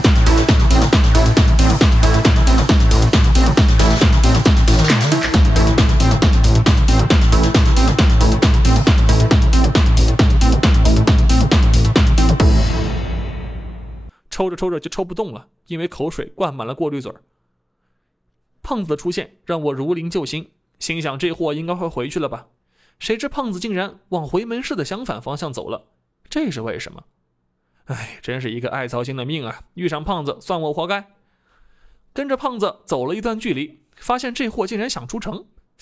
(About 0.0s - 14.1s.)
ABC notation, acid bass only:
X:1
M:4/4
L:1/16
Q:1/4=136
K:Am
V:1 name="Acid bass" clef=bass
A,, A,, A,,, A,, A,, D, C A,, A,, A,, A,,, A,, A,, D, C A,, | A,, A,, A,,, A,, A,, D, C A,, A,, A,, A,,, A,, A,, D, C A,, | A,, A,, A,,, A,, A,, D, C A,, A,, A,, A,, ^D, A,, D, C, A,,, | A,, A,, A,,, A,, A,, D, C A,, A,, A,, A,,, A,, A,, D, C A,, |
A,, A,, A,,, A,, A,, D, C A,, A,, A,, A,,, A,, A,, D, C A,, | A,, A,, A,,, A,, A,, D, C A,, A,, A,, A,,, A,, A,, D, C A,, | z A,, A,,, A,, A,, D, C A,, A,, A,, A,,, A,, A,, D, C A,, | A,,2 z12 z2 |]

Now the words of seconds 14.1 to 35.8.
抽着抽着就抽不动了，因为口水灌满了过滤嘴。胖子的出现让我如临救星，心想这货应该会回去了吧。谁知胖子竟然往回门市的相反方向走了，这是为什么？哎，真是一个爱操心的命啊！遇上胖子，算我活该。跟着胖子走了一段距离，发现这货竟然想出城。